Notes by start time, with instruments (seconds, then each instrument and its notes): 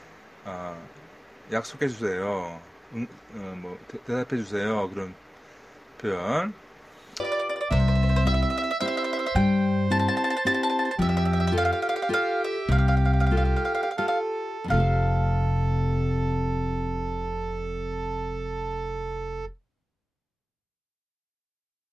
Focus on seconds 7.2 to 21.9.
Already playing: nylon-string guitar F4 G4 B4, accordion D5
7.25 mandolin D5
7.32 mandolin D5
7.40 mandolin D5
7.49 mandolin D5
7.56 mandolin D5
7.61 mandolin D5
7.70 upright bass C2, nylon-string guitar C3, mandolin C5, accordion E5
7.80 mandolin C5
7.88 mandolin C5
7.95 mandolin C5
8.03 mandolin C5
8.09 mandolin C5
8.16 mandolin C5
8.25 nylon-string guitar C4 E4 G4, mandolin E5
8.34 mandolin E5
8.43 mandolin E5
8.50 mandolin E5
8.58 mandolin E5
8.64 mandolin E5
8.71 mandolin E5
8.80 nylon-string guitar C4 E4 G4, accordion C5, mandolin E5
8.88 mandolin E5
8.97 mandolin E5
9.04 mandolin E5
9.13 mandolin E5
9.19 mandolin E5
9.26 mandolin E5
9.35 upright bass G2, nylon-string guitar G3, mandolin G5
9.90 nylon-string guitar C4 E4 G4, mandolin A5
9.99 mandolin A5
10.08 mandolin A5
10.17 mandolin A5
10.24 mandolin A5
10.30 mandolin A5
10.37 mandolin A5
10.45 nylon-string guitar C4 E4 G4, mandolin A5
10.54 mandolin A5
10.63 mandolin A5
10.70 mandolin A5
10.79 mandolin A5
10.85 mandolin A5
10.91 mandolin A5
10.98 upright bass F2, nylon-string guitar F3, accordion G4, mandolin E5
11.09 mandolin E5
11.17 mandolin E5
11.25 mandolin E5
11.33 mandolin E5
11.40 mandolin E5
11.47 mandolin E5
11.52 nylon-string guitar F4 G4 A4
11.58 mandolin F5
11.65 mandolin F5
11.73 mandolin F5
11.82 mandolin F5
11.89 mandolin F5
11.96 mandolin F5
12.02 mandolin F5
12.09 nylon-string guitar F4 G4 A4
12.14 mandolin F5
12.44 mandolin E5
12.69 upright bass C2, nylon-string guitar C3, mandolin F5
12.78 mandolin F5
12.88 mandolin F5
12.97 mandolin F5
13.05 mandolin F5
13.13 mandolin F5
13.20 mandolin F5
13.27 mandolin F5
13.31 nylon-string guitar F4 G4 A4
13.37 mandolin F5
13.45 mandolin F5
13.56 mandolin F5
13.65 mandolin F5
13.75 mandolin F5
13.83 mandolin F5
13.91 mandolin F5
13.97 nylon-string guitar F4 G4 A4, accordion A4, mandolin F5
14.08 mandolin F5
14.64 nylon-string guitar F2 C3
14.70 upright bass F1, nylon-string guitar A3 F4, accordion A4, mandolin F5
14.77 nylon-string guitar G4 C5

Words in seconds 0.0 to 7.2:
어, 약속해 주세요. 응, 어, 뭐 대, 답해 주세요. 그런 표현.